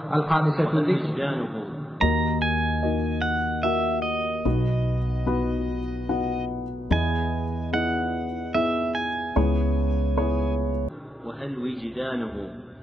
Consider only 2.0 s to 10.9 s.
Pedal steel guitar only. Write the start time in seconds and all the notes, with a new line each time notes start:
2.01 A#5
2.42 G#5
3.22 F#5
3.63 E5
4.02 D#5
6.92 G#5
7.74 F#5
8.54 E5
8.95 G#5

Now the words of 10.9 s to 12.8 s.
وهل وجدانه